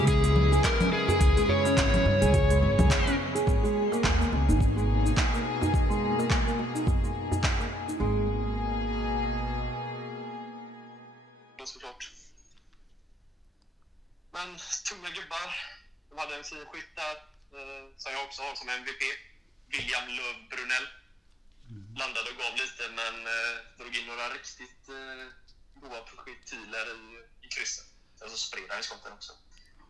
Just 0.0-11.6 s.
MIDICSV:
0, 0, Header, 1, 8, 480
1, 0, Start_track
1, 0, Key_signature, 5, "minor"
1, 0, Tempo, 566038
1, 1023, Time_signature, 4, 2, 24, 8
1, 9822, End_track
2, 0, Start_track
2, 0, Title_t, "Synth texture"
2, 0, Program_c, 0, 99
2, 0, Note_on_c, 0, 59, 86
2, 0, Note_on_c, 0, 87, 85
2, 2952, Note_off_c, 0, 87, 0
2, 2953, Note_off_c, 0, 59, 0
2, 9822, End_track
3, 0, Start_track
3, 0, Title_t, "Electric slide guitar"
3, 0, Program_c, 1, 29
3, 67, Note_on_c, 1, 68, 96
3, 511, Note_off_c, 1, 68, 0
3, 549, Note_on_c, 1, 70, 97
3, 781, Note_off_c, 1, 70, 0
3, 785, Note_on_c, 1, 68, 106
3, 1267, Note_on_c, 1, 73, 104
3, 1278, Note_off_c, 1, 68, 0
3, 2671, Note_off_c, 1, 73, 0
3, 9822, End_track
4, 0, Start_track
4, 0, Title_t, "Nylon-string guitar"
4, 0, Program_c, 2, 24
4, 0, Note_on_c, 2, 68, 77
4, 188, Note_off_c, 2, 68, 0
4, 202, Note_on_c, 2, 56, 78
4, 259, Note_off_c, 2, 56, 0
4, 442, Note_on_c, 2, 68, 96
4, 538, Note_off_c, 2, 68, 0
4, 680, Note_on_c, 2, 61, 75
4, 738, Note_off_c, 2, 61, 0
4, 923, Note_on_c, 2, 68, 78
4, 1148, Note_off_c, 2, 68, 0
4, 1161, Note_on_c, 2, 56, 106
4, 1387, Note_off_c, 2, 56, 0
4, 1399, Note_on_c, 2, 61, 80
4, 1626, Note_off_c, 2, 61, 0
4, 1637, Note_on_c, 2, 61, 73
4, 1736, Note_off_c, 2, 61, 0
4, 1879, Note_on_c, 2, 68, 79
4, 2106, Note_off_c, 2, 68, 0
4, 2121, Note_on_c, 2, 56, 87
4, 2179, Note_off_c, 2, 56, 0
4, 2361, Note_on_c, 2, 68, 98
4, 2458, Note_off_c, 2, 68, 0
4, 2602, Note_on_c, 2, 61, 76
4, 2659, Note_off_c, 2, 61, 0
4, 2841, Note_on_c, 2, 68, 76
4, 2942, Note_off_c, 2, 68, 0
4, 3081, Note_on_c, 2, 56, 99
4, 3307, Note_off_c, 2, 56, 0
4, 3323, Note_on_c, 2, 58, 80
4, 3548, Note_off_c, 2, 58, 0
4, 3564, Note_on_c, 2, 58, 70
4, 3659, Note_off_c, 2, 58, 0
4, 3804, Note_on_c, 2, 63, 73
4, 4029, Note_off_c, 2, 63, 0
4, 4040, Note_on_c, 2, 56, 76
4, 4098, Note_off_c, 2, 56, 0
4, 4280, Note_on_c, 2, 63, 94
4, 4377, Note_off_c, 2, 63, 0
4, 4521, Note_on_c, 2, 58, 74
4, 4579, Note_off_c, 2, 58, 0
4, 4760, Note_on_c, 2, 63, 72
4, 4986, Note_off_c, 2, 63, 0
4, 4999, Note_on_c, 2, 56, 92
4, 5226, Note_off_c, 2, 56, 0
4, 5243, Note_on_c, 2, 58, 76
4, 5468, Note_off_c, 2, 58, 0
4, 5484, Note_on_c, 2, 58, 73
4, 5579, Note_off_c, 2, 58, 0
4, 5723, Note_on_c, 2, 63, 68
4, 5948, Note_off_c, 2, 63, 0
4, 5963, Note_on_c, 2, 56, 71
4, 6020, Note_off_c, 2, 56, 0
4, 6202, Note_on_c, 2, 63, 81
4, 6298, Note_off_c, 2, 63, 0
4, 6442, Note_on_c, 2, 58, 66
4, 6499, Note_off_c, 2, 58, 0
4, 6681, Note_on_c, 2, 63, 67
4, 6783, Note_off_c, 2, 63, 0
4, 6783, Note_on_c, 2, 56, 86
4, 7006, Note_off_c, 2, 56, 0
4, 9822, End_track
5, 0, Start_track
5, 0, Title_t, "String section"
5, 0, Program_c, 3, 48
5, 0, Note_on_c, 3, 49, 78
5, 0, Note_on_c, 3, 56, 75
5, 0, Note_on_c, 3, 64, 93
5, 2905, Note_off_c, 3, 56, 0
5, 2907, Note_off_c, 3, 64, 0
5, 2908, Note_off_c, 3, 49, 0
5, 2936, Note_on_c, 3, 68, 86
5, 2938, Note_on_c, 3, 58, 73
5, 2939, Note_on_c, 3, 47, 82
5, 6745, Note_off_c, 3, 68, 0
5, 6746, Note_off_c, 3, 58, 0
5, 6747, Note_off_c, 3, 47, 0
5, 6775, Note_on_c, 3, 47, 74
5, 6776, Note_on_c, 3, 58, 68
5, 6776, Note_on_c, 3, 68, 80
5, 9343, Note_off_c, 3, 47, 0
5, 9343, Note_off_c, 3, 68, 0
5, 9344, Note_off_c, 3, 58, 0
5, 9822, End_track
6, 0, Start_track
6, 0, Title_t, "Upright bass"
6, 0, Program_c, 4, 32
6, 0, Note_on_c, 4, 37, 96
6, 480, Note_off_c, 4, 37, 0
6, 1022, Note_on_c, 4, 37, 99
6, 1107, Note_off_c, 4, 37, 0
6, 1503, Note_on_c, 4, 32, 90
6, 1664, Note_off_c, 4, 32, 0
6, 1740, Note_on_c, 4, 43, 80
6, 1881, Note_on_c, 4, 37, 98
6, 1894, Note_off_c, 4, 43, 0
6, 2218, Note_off_c, 4, 37, 0
6, 2223, Note_on_c, 4, 32, 84
6, 2361, Note_on_c, 4, 37, 106
6, 2374, Note_off_c, 4, 32, 0
6, 2423, Note_off_c, 4, 37, 0
6, 2945, Note_on_c, 4, 32, 96
6, 3029, Note_off_c, 4, 32, 0
6, 3424, Note_on_c, 4, 39, 81
6, 3585, Note_off_c, 4, 39, 0
6, 3665, Note_on_c, 4, 37, 72
6, 3803, Note_on_c, 4, 32, 82
6, 3815, Note_off_c, 4, 37, 0
6, 4321, Note_off_c, 4, 32, 0
6, 6784, Note_on_c, 4, 32, 80
6, 8189, Note_off_c, 4, 32, 0
6, 9822, End_track
7, 0, Start_track
7, 0, Title_t, "Darbuka"
7, 786, Note_on_c, 9, 62, 53
7, 871, Note_off_c, 9, 62, 0
7, 917, Note_on_c, 9, 64, 91
7, 922, Note_on_c, 9, 63, 55
7, 1002, Note_off_c, 9, 64, 0
7, 1007, Note_off_c, 9, 63, 0
7, 1029, Note_on_c, 9, 62, 54
7, 1114, Note_off_c, 9, 62, 0
7, 1259, Note_on_c, 9, 64, 80
7, 1344, Note_off_c, 9, 64, 0
7, 1399, Note_on_c, 9, 63, 63
7, 1404, Note_on_c, 9, 62, 42
7, 1484, Note_off_c, 9, 63, 0
7, 1489, Note_off_c, 9, 62, 0
7, 1747, Note_on_c, 9, 62, 56
7, 1749, Note_on_c, 9, 63, 61
7, 1831, Note_off_c, 9, 62, 0
7, 1834, Note_off_c, 9, 63, 0
7, 1987, Note_on_c, 9, 64, 98
7, 2071, Note_off_c, 9, 64, 0
7, 2227, Note_on_c, 9, 63, 35
7, 2312, Note_off_c, 9, 63, 0
7, 2368, Note_on_c, 9, 64, 91
7, 2453, Note_off_c, 9, 64, 0
7, 2947, Note_on_c, 9, 62, 53
7, 3032, Note_off_c, 9, 62, 0
7, 3326, Note_on_c, 9, 62, 31
7, 3327, Note_on_c, 9, 63, 65
7, 3411, Note_off_c, 9, 62, 0
7, 3412, Note_off_c, 9, 63, 0
7, 3670, Note_on_c, 9, 62, 46
7, 3671, Note_on_c, 9, 63, 63
7, 3755, Note_off_c, 9, 62, 0
7, 3756, Note_off_c, 9, 63, 0
7, 4619, Note_on_c, 9, 62, 50
7, 4704, Note_off_c, 9, 62, 0
7, 4762, Note_on_c, 9, 63, 57
7, 4768, Note_on_c, 9, 64, 75
7, 4846, Note_off_c, 9, 63, 0
7, 4853, Note_off_c, 9, 64, 0
7, 4867, Note_on_c, 9, 62, 45
7, 4952, Note_off_c, 9, 62, 0
7, 5252, Note_on_c, 9, 63, 62
7, 5337, Note_off_c, 9, 63, 0
7, 5588, Note_on_c, 9, 62, 41
7, 5590, Note_on_c, 9, 63, 55
7, 5673, Note_off_c, 9, 62, 0
7, 5675, Note_off_c, 9, 63, 0
7, 5826, Note_on_c, 9, 64, 90
7, 5910, Note_off_c, 9, 64, 0
7, 6064, Note_on_c, 9, 63, 32
7, 6149, Note_off_c, 9, 63, 0
7, 6203, Note_on_c, 9, 64, 85
7, 6287, Note_off_c, 9, 64, 0
7, 9822, End_track
8, 0, Start_track
8, 0, Title_t, "Drums"
8, 62, Note_on_c, 9, 46, 70
8, 64, Note_on_c, 9, 36, 90
8, 68, Note_on_c, 9, 82, 52
8, 146, Note_off_c, 9, 46, 0
8, 149, Note_off_c, 9, 36, 0
8, 153, Note_off_c, 9, 82, 0
8, 202, Note_on_c, 9, 46, 45
8, 208, Note_on_c, 9, 82, 34
8, 287, Note_off_c, 9, 46, 0
8, 293, Note_off_c, 9, 82, 0
8, 303, Note_on_c, 9, 64, 64
8, 388, Note_off_c, 9, 64, 0
8, 447, Note_on_c, 9, 82, 66
8, 532, Note_off_c, 9, 82, 0
8, 543, Note_on_c, 9, 39, 101
8, 543, Note_on_c, 9, 46, 71
8, 544, Note_on_c, 9, 36, 97
8, 550, Note_on_c, 9, 82, 53
8, 628, Note_off_c, 9, 36, 0
8, 628, Note_off_c, 9, 39, 0
8, 628, Note_off_c, 9, 46, 0
8, 634, Note_off_c, 9, 82, 0
8, 683, Note_on_c, 9, 46, 31
8, 683, Note_on_c, 9, 64, 81
8, 689, Note_on_c, 9, 82, 30
8, 768, Note_off_c, 9, 46, 0
8, 768, Note_off_c, 9, 64, 0
8, 774, Note_off_c, 9, 82, 0
8, 928, Note_on_c, 9, 82, 68
8, 1013, Note_off_c, 9, 82, 0
8, 1022, Note_on_c, 9, 36, 104
8, 1023, Note_on_c, 9, 46, 79
8, 1029, Note_on_c, 9, 82, 58
8, 1107, Note_off_c, 9, 36, 0
8, 1108, Note_off_c, 9, 46, 0
8, 1114, Note_off_c, 9, 82, 0
8, 1163, Note_on_c, 9, 46, 35
8, 1169, Note_on_c, 9, 82, 36
8, 1247, Note_off_c, 9, 46, 0
8, 1254, Note_off_c, 9, 82, 0
8, 1402, Note_on_c, 9, 46, 31
8, 1408, Note_on_c, 9, 82, 66
8, 1487, Note_off_c, 9, 46, 0
8, 1493, Note_off_c, 9, 82, 0
8, 1502, Note_on_c, 9, 36, 114
8, 1506, Note_on_c, 9, 39, 107
8, 1506, Note_on_c, 9, 46, 76
8, 1513, Note_on_c, 9, 82, 55
8, 1587, Note_off_c, 9, 36, 0
8, 1591, Note_off_c, 9, 39, 0
8, 1591, Note_off_c, 9, 46, 0
8, 1597, Note_off_c, 9, 82, 0
8, 1644, Note_on_c, 9, 46, 29
8, 1644, Note_on_c, 9, 64, 56
8, 1650, Note_on_c, 9, 82, 29
8, 1728, Note_off_c, 9, 46, 0
8, 1728, Note_off_c, 9, 64, 0
8, 1735, Note_off_c, 9, 82, 0
8, 1882, Note_on_c, 9, 46, 45
8, 1889, Note_on_c, 9, 82, 66
8, 1967, Note_off_c, 9, 46, 0
8, 1973, Note_off_c, 9, 82, 0
8, 1982, Note_on_c, 9, 36, 96
8, 1984, Note_on_c, 9, 46, 70
8, 1990, Note_on_c, 9, 82, 54
8, 2067, Note_off_c, 9, 36, 0
8, 2069, Note_off_c, 9, 46, 0
8, 2075, Note_off_c, 9, 82, 0
8, 2124, Note_on_c, 9, 46, 47
8, 2130, Note_on_c, 9, 82, 33
8, 2208, Note_off_c, 9, 46, 0
8, 2215, Note_off_c, 9, 82, 0
8, 2365, Note_on_c, 9, 46, 33
8, 2365, Note_on_c, 9, 64, 81
8, 2371, Note_on_c, 9, 82, 68
8, 2450, Note_off_c, 9, 46, 0
8, 2450, Note_off_c, 9, 64, 0
8, 2456, Note_off_c, 9, 82, 0
8, 2463, Note_on_c, 9, 36, 103
8, 2467, Note_on_c, 9, 39, 108
8, 2467, Note_on_c, 9, 46, 68
8, 2473, Note_on_c, 9, 82, 53
8, 2548, Note_off_c, 9, 36, 0
8, 2551, Note_off_c, 9, 39, 0
8, 2551, Note_off_c, 9, 46, 0
8, 2558, Note_off_c, 9, 82, 0
8, 2606, Note_on_c, 9, 46, 32
8, 2612, Note_on_c, 9, 82, 33
8, 2691, Note_off_c, 9, 46, 0
8, 2697, Note_off_c, 9, 82, 0
8, 2847, Note_on_c, 9, 46, 35
8, 2853, Note_on_c, 9, 82, 66
8, 2931, Note_off_c, 9, 46, 0
8, 2938, Note_off_c, 9, 82, 0
8, 2944, Note_on_c, 9, 36, 101
8, 2955, Note_on_c, 9, 82, 56
8, 3029, Note_off_c, 9, 36, 0
8, 3040, Note_off_c, 9, 82, 0
8, 3094, Note_on_c, 9, 82, 34
8, 3179, Note_off_c, 9, 82, 0
8, 3333, Note_on_c, 9, 82, 64
8, 3418, Note_off_c, 9, 82, 0
8, 3424, Note_on_c, 9, 36, 101
8, 3427, Note_on_c, 9, 39, 102
8, 3434, Note_on_c, 9, 82, 56
8, 3509, Note_off_c, 9, 36, 0
8, 3512, Note_off_c, 9, 39, 0
8, 3518, Note_off_c, 9, 82, 0
8, 3572, Note_on_c, 9, 82, 27
8, 3657, Note_off_c, 9, 82, 0
8, 3811, Note_on_c, 9, 82, 62
8, 3896, Note_off_c, 9, 82, 0
8, 3904, Note_on_c, 9, 36, 89
8, 3913, Note_on_c, 9, 82, 53
8, 3989, Note_off_c, 9, 36, 0
8, 3998, Note_off_c, 9, 82, 0
8, 4053, Note_on_c, 9, 82, 32
8, 4138, Note_off_c, 9, 82, 0
8, 4291, Note_on_c, 9, 82, 59
8, 4376, Note_off_c, 9, 82, 0
8, 4385, Note_on_c, 9, 36, 94
8, 4387, Note_on_c, 9, 39, 96
8, 4393, Note_on_c, 9, 82, 53
8, 4469, Note_off_c, 9, 36, 0
8, 4472, Note_off_c, 9, 39, 0
8, 4478, Note_off_c, 9, 82, 0
8, 4530, Note_on_c, 9, 82, 31
8, 4615, Note_off_c, 9, 82, 0
8, 4770, Note_on_c, 9, 82, 61
8, 4855, Note_off_c, 9, 82, 0
8, 4865, Note_on_c, 9, 36, 99
8, 4873, Note_on_c, 9, 82, 56
8, 4950, Note_off_c, 9, 36, 0
8, 4958, Note_off_c, 9, 82, 0
8, 5011, Note_on_c, 9, 82, 32
8, 5096, Note_off_c, 9, 82, 0
8, 5252, Note_on_c, 9, 82, 56
8, 5336, Note_off_c, 9, 82, 0
8, 5345, Note_on_c, 9, 36, 103
8, 5346, Note_on_c, 9, 39, 94
8, 5353, Note_on_c, 9, 82, 52
8, 5430, Note_off_c, 9, 36, 0
8, 5431, Note_off_c, 9, 39, 0
8, 5437, Note_off_c, 9, 82, 0
8, 5493, Note_on_c, 9, 82, 29
8, 5577, Note_off_c, 9, 82, 0
8, 5731, Note_on_c, 9, 82, 64
8, 5816, Note_off_c, 9, 82, 0
8, 5826, Note_on_c, 9, 36, 92
8, 5832, Note_on_c, 9, 82, 52
8, 5911, Note_off_c, 9, 36, 0
8, 5917, Note_off_c, 9, 82, 0
8, 5972, Note_on_c, 9, 82, 32
8, 6056, Note_off_c, 9, 82, 0
8, 6212, Note_on_c, 9, 82, 61
8, 6297, Note_off_c, 9, 82, 0
8, 6305, Note_on_c, 9, 36, 89
8, 6306, Note_on_c, 9, 39, 98
8, 6312, Note_on_c, 9, 82, 52
8, 6390, Note_off_c, 9, 36, 0
8, 6391, Note_off_c, 9, 39, 0
8, 6397, Note_off_c, 9, 82, 0
8, 6449, Note_on_c, 9, 82, 31
8, 6534, Note_off_c, 9, 82, 0
8, 6687, Note_on_c, 9, 82, 60
8, 6772, Note_off_c, 9, 82, 0
8, 9822, End_track
0, 0, End_of_file